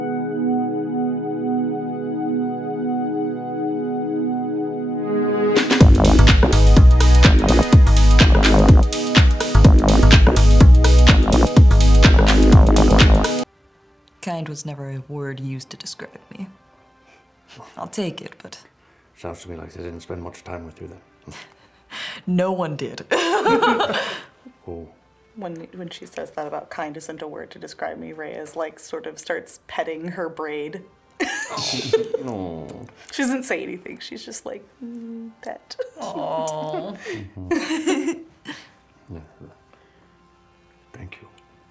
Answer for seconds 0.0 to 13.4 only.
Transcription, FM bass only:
X:1
M:4/4
L:1/16
Q:"Swing 16ths" 1/4=125
K:G#m
V:1 name="FM bass" clef=bass
z16 | z16 | z16 | z3 G,,,2 z G,,,2 B,,,4 z4 |
z G,,,3 z8 z3 G,,, | z3 G,,,2 z G,,,2 B,,,4 z4 | z G,,,3 z12 |]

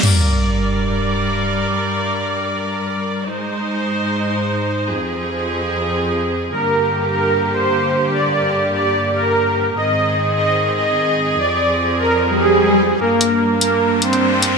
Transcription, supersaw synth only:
X:1
M:4/4
L:1/8
Q:"Swing 16ths" 1/4=148
K:Gphr
V:1 name="Supersaw synth"
z8 | z8 | z8 | z8 |
B3 B2 c3 | d3 d2 B3 | e3 e2 e3 | d3 B2 A3 |
[B,B]3 [B,B]2 [Cc]3 |]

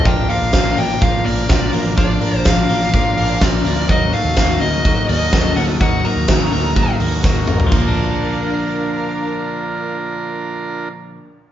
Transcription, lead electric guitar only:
X:1
M:4/4
L:1/8
Q:1/4=125
K:Bb
V:1 name="Lead electric guitar"
g f2 g f d2 z | d2 f4 d2 | e f2 e2 e2 _g | _g b4 z3 |
z8 | z8 |]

